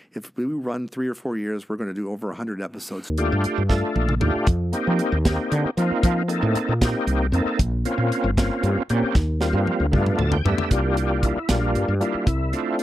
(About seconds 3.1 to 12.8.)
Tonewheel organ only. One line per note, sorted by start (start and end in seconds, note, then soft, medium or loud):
3.18 3.63 A3 medium
3.18 3.63 D4 medium
3.18 3.63 F4 medium
3.18 3.63 G4 medium
3.69 4.14 A3 medium
3.69 4.15 D4 medium
3.69 4.15 F4 medium
3.69 4.15 A4 medium
4.20 4.47 A3 medium
4.20 4.47 D4 medium
4.20 4.47 F4 medium
4.20 4.47 G4 medium
4.72 5.18 A#3 medium
4.72 5.19 C4 medium
4.72 5.18 D#4 medium
4.72 5.19 G4 medium
5.25 5.70 A#3 medium
5.25 5.71 C4 medium
5.25 5.70 D#4 medium
5.25 5.71 G4 medium
5.78 6.23 A#3 medium
5.78 6.23 C4 medium
5.78 6.23 D#4 medium
5.78 6.23 F4 medium
6.28 6.74 A#3 medium
6.28 6.74 C4 medium
6.28 6.74 D#4 medium
6.28 6.74 A4 medium
6.82 7.27 A#3 medium
6.82 7.27 C4 medium
6.82 7.27 D#4 medium
6.82 7.27 G4 medium
7.33 7.60 A#3 medium
7.33 7.59 C4 medium
7.33 7.60 D#4 medium
7.33 7.60 A4 medium
7.85 8.30 A#3 medium
7.85 8.31 C4 medium
7.85 8.31 C#4 medium
7.85 8.31 F4 medium
8.38 8.83 A#3 medium
8.38 8.83 C4 medium
8.38 8.83 C#4 medium
8.38 8.83 F4 medium
8.90 9.16 A#3 medium
8.90 9.16 C4 medium
8.90 9.16 C#4 medium
8.90 9.16 G4 medium
9.41 9.86 G3 medium
9.41 9.86 A#3 medium
9.41 9.86 C4 medium
9.41 9.87 F4 medium
9.92 10.38 A3 medium
9.92 10.38 B3 medium
9.92 10.38 D4 medium
9.92 10.38 F4 medium
10.18 10.31 A5 medium
10.32 10.44 G5 medium
10.45 10.71 A3 medium
10.45 10.71 B3 medium
10.45 10.70 D4 medium
10.45 10.71 G4 medium
10.45 10.69 E5 medium
10.71 11.39 G3 medium
10.71 11.39 A#3 medium
10.71 11.39 D4 medium
10.71 11.39 F4 medium
10.71 11.21 G4 medium
11.24 11.49 E4 medium
11.48 11.94 G3 medium
11.48 11.94 A#3 medium
11.48 11.95 D4 medium
11.48 11.94 F4 medium
12.00 12.27 G3 medium
12.00 12.27 A#3 medium
12.00 12.27 D4 medium
12.00 12.76 E4 medium
12.00 12.27 F4 medium
12.53 12.82 A3 medium
12.53 12.82 C4 medium
12.53 12.82 D4 medium
12.53 12.82 F4 medium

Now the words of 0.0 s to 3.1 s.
If we run three or four years, we're going to do over 100 episodes.